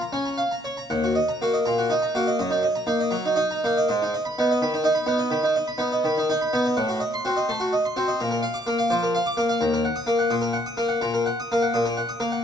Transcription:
harpsichord
0.01 A#5
0.13 C#4 G#5
0.26 A#5
0.38 F5
0.51 A#5
0.64 C#5
0.77 A#5
0.90 D#2 F#5
1.04 F#4
1.15 D#5
1.28 A#5
1.42 A#3 F#4
1.54 D#5
1.65 A#2 A#5
1.78 F#4
1.90 D#4 D#5
2.02 A#5
2.15 A#3 F#4
2.27 D#5
2.39 F#2 D#5
2.51 D#4
2.63 D#5
2.75 A#5
2.87 A#3 D#4
3.00 D#5
3.11 F#3 A#5
3.26 D#4
3.36 D#4 D#5
3.51 A#5
3.64 A#3 D#4
3.77 D#5
3.89 G#2 D#5
4.02 D#4
4.14 D#5
4.25 B5
4.38 B3 D#4
4.51 D#5
4.62 D#3 B5
4.74 D#4
4.84 D#4 D#5
4.95 B5
5.06 B3 D#4
5.19 D#5
5.31 D#3 B5
5.43 D#4
5.56 D#5
5.68 B5
5.78 B3 D#4
5.92 D#5
6.04 D#3 B5
6.18 D#4
6.30 D#4 D#5
6.42 B5
6.53 B3 D#4
6.66 D#5
6.77 A2 F#5
6.89 F#4
7.00 D#5
7.14 C6
7.25 C4 F#4
7.37 D#5
7.49 A3 C6
7.60 F#4
7.73 D#5
7.85 C6
7.96 C4 F#4
8.08 D#5
8.20 A#2 A#5
8.31 A#4
8.43 F5
8.54 D6
8.67 A#3 A#4
8.79 F5
8.90 F3 D6
9.03 A#4
9.15 F5
9.26 D6
9.37 A#3 A#4
9.49 F5
9.61 D#2 A#5
9.74 A#4
9.85 F#5
9.96 D#6
10.07 A#3 A#4
10.19 F#5
10.30 A#2 D#6
10.42 A#4
10.53 F#5
10.66 D#6
10.77 A#3 A#4
10.89 F#5
11.01 A#2 A#5
11.14 A#4
11.26 F#5
11.40 D#6
11.52 A#3 A#4
11.62 F#5
11.74 A#2 D#6
11.86 A#4
11.97 F#5
12.09 D#6
12.20 A#3 A#4
12.32 F#5

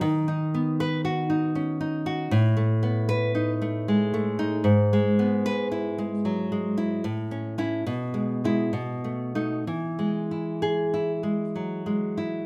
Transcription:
nylon-string guitar
0.01 D#3
0.28 D#4
0.54 B3
0.80 B4
1.05 F#4
1.30 D#4
1.55 C#4
1.81 D#4
2.06 F#4
2.31 A2
2.57 A3
2.83 B3
3.09 B4
3.35 D#4
3.62 A3
3.88 G#3
4.14 A3
4.39 D#4
4.64 G#2
4.93 G#3
5.19 B3
5.46 B4
5.72 E4
5.98 G#3
6.25 F#3
6.52 G#3
6.77 E4
7.04 A2
7.31 C#4
7.58 C#4 E4
7.87 B2
8.14 G#3
8.44 G#3 E4
8.73 B2
9.04 A3
9.35 A3 D#4
9.67 E3
9.99 G#3
10.31 E4
10.62 G#4
10.94 E4
11.23 G#3
11.55 F#3
11.86 G#3
12.17 E4

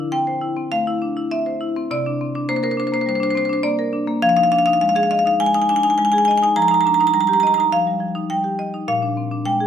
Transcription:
marimba
Already playing: D3 E4
0.12 C4 G5
0.27 C5
0.41 E4
0.56 C4
0.72 A3 F5
0.87 E4
1.02 D4
1.17 E4
1.31 C4 E5
1.46 C5
1.61 E4
1.76 C4
1.91 C3 D5
2.06 D4
2.21 C4
2.35 D4
2.49 A#3 C5
2.56 C5
2.63 A#4 C5
2.71 C5
2.77 D4 C5
2.87 C5
2.92 A#3 C5
3.01 C5
3.06 G3 C5
3.15 C5
3.20 D4 C5
3.31 C5
3.35 C4 C5
3.45 C5
3.49 D4 C5
3.63 A#3 D5
3.79 A#4
3.93 D4
4.07 A#3
4.22 F3 F5
4.29 F5
4.37 D#4 F5
4.44 F5
4.52 D4 F5
4.59 F5
4.66 D#4 F5
4.73 F5
4.81 G#3 F5
4.89 F5
4.96 G#4 F5
5.03 F5
5.11 D#5 F5
5.19 F5
5.26 D#4 F5
5.40 G#3 G#5
5.46 G#5
5.54 D#4 G#5
5.62 G#5
5.69 D4 G#5
5.76 G#5
5.83 D#4 G#5
5.90 G#5
5.98 G#3 G#5
6.05 G#5
6.12 G#4 G#5
6.18 G#5
6.25 D#5 G#5
6.31 G#5
6.38 G#5
6.43 D#4 G#5
6.56 F3 A#5
6.62 A#5
6.68 D#4 A#5
6.74 A#5
6.81 A#5
6.86 D4 A#5
6.94 A#5
7.00 D#4 A#5
7.07 A#5
7.14 G3 A#5
7.21 A#5
7.27 G4 A#5
7.33 A#5
7.40 D#5 A#5
7.47 A#5
7.54 D#4 A#5
7.60 A#5
7.72 F3 F5
7.87 G3
8.00 F3
8.15 D#4
8.30 G3 G5
8.44 G4
8.59 D#5
8.74 D#4
8.88 A#2 F5
9.02 D4
9.17 C4
9.31 D4
9.45 G#3 G5
9.60 G#4

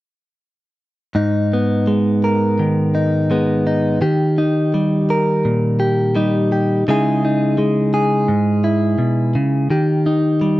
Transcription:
clean electric guitar
1.15 G#2 D#4
1.53 B3
1.87 G#3
2.24 A#4
2.59 D#3
2.95 D#4
3.31 G#3 B3
3.67 D#4
4.01 D#3 G4
4.38 D#4
4.74 G3
5.10 A#4
5.45 A#2
5.80 G4
6.15 G3 D#4
6.52 G4
6.88 C#3 G#3 D#4 E4 G#4
7.25 D#4
7.58 G#3
7.94 G#4
8.28 G#2
8.64 E4
8.98 B2
9.35 C#3
9.70 D#3 G4
10.06 D#4
10.41 G3

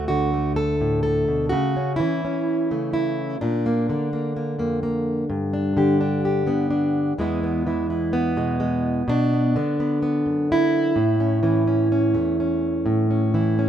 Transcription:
steel-string acoustic guitar
Already playing: D2 A3
0.08 D3 F#4
0.34 A3
0.56 A4
0.81 A2
1.03 A2 A4
1.28 B2
1.49 C#3 F#4
1.76 C#4
1.96 E3 E4
2.25 C#4
2.71 C#3 A3
2.93 E4
3.41 A#2 D4
3.66 A#3
3.89 D3 A#3
4.13 A#3
4.37 A#3
4.59 F2 A#3
4.83 A#3
5.30 G2
5.53 D4
5.77 D3 G4
6.01 D4
6.25 G4
6.46 D3 B3
6.70 D4
7.18 E2 E3 G#3 B3 E4
7.43 B3
7.67 E3 E4
7.90 E4
8.13 B3
8.37 B2 G#3
8.60 G#3
9.08 B2 D4
9.33 B3
9.56 D3 B3
9.80 B3
10.03 B3
10.26 F#2
10.52 E4
10.96 A2
11.20 C#4
11.43 E3 C#4
11.67 C#4
11.92 C#4
12.14 E2 A3
12.40 C#4
12.86 A2
13.11 C#4
13.34 E3 E4
13.59 C#4

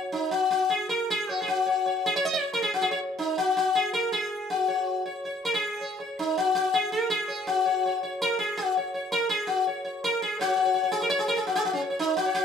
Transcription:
sitar
Already playing: C#5
0.12 D#4
0.31 F#4
0.50 F#4
0.70 G#4
0.89 A#4
1.10 G#4
1.29 C#5
1.42 G#4
1.48 F#4
1.66 C#5
1.86 C#5
2.06 G#4
2.16 C#5
2.25 D#5
2.33 C#5
2.53 A#4
2.62 G#4
2.74 F#4
2.82 G#4
2.91 C#5
3.19 D#4
3.38 F#4
3.57 F#4
3.75 G#4
3.93 A#4
4.12 G#4
4.50 F#4
4.68 C#5
5.06 C#5
5.25 C#5
5.45 A#4
5.54 G#4
5.81 C#5
6.00 C#5
6.19 D#4
6.38 F#4
6.55 F#4
6.74 G#4
6.92 A#4
7.10 G#4
7.28 C#5
7.47 F#4
7.66 C#5
7.86 C#5
8.03 C#5
8.22 A#4
8.39 G#4
8.57 F#4
8.77 C#5
8.94 C#5
9.12 A#4
9.29 G#4
9.47 F#4
9.67 C#5
9.85 C#5
10.04 A#4
10.22 G#4
10.39 F#4 C#5
10.48 C#5
10.56 C#5
10.65 C#5
10.74 C#5
10.83 C#5
10.92 G#4
11.02 A#4
11.10 C#5
11.19 G#4
11.28 A#4
11.37 G#4
11.47 F#4
11.55 G#4
11.65 F#4
11.73 C#4
11.81 C#5
11.90 C#5
11.99 D#4
12.17 F#4
12.26 C#5
12.35 F#4

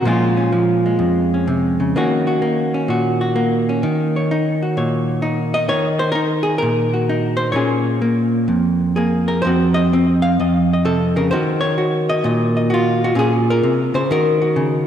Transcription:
hollow-body jazz guitar
0.05 A#2 F3 G#3 C#4 F4
0.37 C#4
0.52 F3
0.86 G#3
0.99 F2
1.34 C#4
1.48 C3
1.80 C#3
1.96 D#3 A#3 C#4 F#4
2.27 F#4
2.42 A#3
2.74 C#4
2.88 A#2 F#4
3.21 F#4
3.36 A#3
3.69 C#4
3.83 D#3
4.16 C#5
4.31 D#4
4.63 F#4
4.77 A#2 C#5
5.22 D#4
5.54 D#5
5.69 D#3 C#5
5.99 C5
6.12 D#4 A#4
6.43 G#4
6.58 A#4
6.62 A#2
6.93 F#4
7.09 D#4
7.37 C5
7.52 A#2 A#3 C#4 C#5
7.56 G#4
8.02 A#3
8.48 F2
8.96 A#3 G#4
9.28 A#4
9.42 F2 C5
9.46 C4 F#4
9.74 D#5
9.93 C4
10.22 F5
10.40 F2 D#5
10.73 D#5
10.85 C3 A4
11.16 C#3 A#4
11.31 D#3 F#4 C5
11.61 C#5
11.78 F#4
12.09 D#5
12.24 A#2 D#5
12.57 D#5
12.70 F4 F#4
13.04 F#4
13.15 A#2 C#4 F4 G#4
13.50 A#4
13.63 C3
13.94 C#3 C5
14.11 D#3 F#4 A#4
14.42 F#4
14.56 C#3

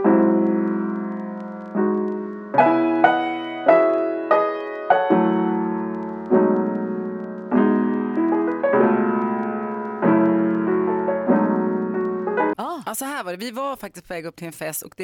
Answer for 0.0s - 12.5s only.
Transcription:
grand piano
Already playing: G4
0.04 G#2 F#3 C4 E4
1.75 G#3 D#4 F#4
2.54 C#3
2.58 B3 B4 E5 G#5
2.66 E4
3.04 B4 D#5 F#5
3.66 C#4 E4 F#4 G#4 B4 E5
4.31 G#4 B4 D#5
4.90 A4 C#5 F#5
5.10 F#2 E3 F#3 A3
6.30 B2 F#3 G#3 A3 C#4
6.35 D#4
7.51 E2 B2 G#3
7.57 D#4
8.17 E4
8.32 G#4
8.47 B4
8.63 C#5
8.73 C#2 B2
8.80 A3 F4
10.02 F#2 C#3 A3
10.07 E4
10.67 F#4
10.87 A4
11.08 C#5
11.27 B2 F#3 G#3 A3
11.31 C#4 D#4
11.94 F#4
12.27 G#4
12.37 D#4 G#4 B4

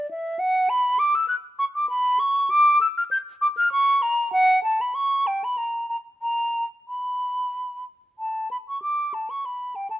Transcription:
flute
Already playing: D5
0.11 E5
0.39 F#5
0.70 B5
0.99 D6
1.15 E6
1.28 F#6
1.59 C#6
1.75 D6
1.89 B5
2.19 C#6
2.50 D6
2.81 E6
2.97 F6
3.11 G6
3.41 D6
3.57 F6
3.72 C#6
4.02 A#5
4.33 F#5
4.63 A5
4.81 B5
4.95 C#6
5.27 G5
5.44 B5
5.58 A#5
5.89 A#5
6.22 A#5
6.88 B5
8.19 A5
8.51 B5
8.68 C#6
8.82 D6
9.14 A5
9.30 C#6
9.45 B5
9.76 G5
9.90 A5

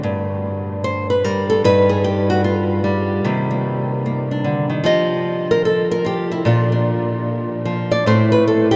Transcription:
nylon-string guitar
0.03 G2
0.84 C5
1.10 B4
1.24 G3 A#4
1.50 A4
1.64 G2 G3 D#4 B4
1.89 G#4
2.04 G4
2.30 F#4
2.44 F4
2.84 G3
3.24 C3 D#3 A#3
3.51 A#3
4.06 A#3
4.31 D4
4.44 D3
4.70 D#3
4.84 F3 F4 G4 D#5
5.51 A#4
5.65 A4
5.91 A#4
6.05 F4 G4
6.32 E4
6.45 A#2 F3 D4 F4
6.72 D4
7.65 F3
7.92 D5
8.06 A2 A3 C4 E4 C5
8.32 B4
8.48 A4
8.71 G4

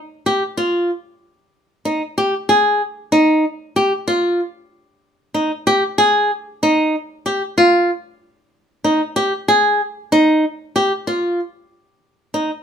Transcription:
nylon-string guitar
0.26 G4
0.57 F4
1.85 D#4
2.18 G4
2.49 G#4
3.12 D#4
3.76 G4
4.08 F4
5.34 D#4
5.67 G4
5.98 G#4
6.63 D#4
7.26 G4
7.58 F4
8.84 D#4
9.16 G4
9.48 G#4
10.12 D#4
10.76 G4
11.07 F4
12.34 D#4

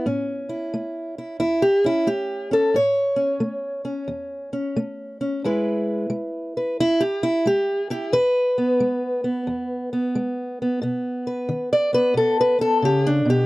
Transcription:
steel-string acoustic guitar
0.06 A2 C#4
0.49 E4
0.74 A3
1.18 E4
1.40 E2 E4
1.62 G4
1.84 C#4 E4
2.07 A3 G4
2.51 C#4 A4
2.74 A2 C#5
3.16 C#4
3.40 A3
3.85 C#4
4.08 E2
4.53 C#4
4.76 A3
5.21 C#4
5.44 E2 G#3 E4 B4
6.10 G#3
6.57 B4
6.80 E2 E4
7.00 G4
7.23 E4
7.46 G#3 G4
7.90 E4 G4
8.13 E2 B4
8.58 B3
8.80 G#3
9.24 B3
9.47 E2
9.93 B3
10.15 G#3
10.62 B3
10.82 B2 B3
11.27 B4
11.49 D#3
11.73 D5
11.93 B3 B4
12.14 B2 A4
12.41 B4
12.59 B3 A4
12.82 C#3 G4
13.07 D4
13.25 B2
13.30 G4

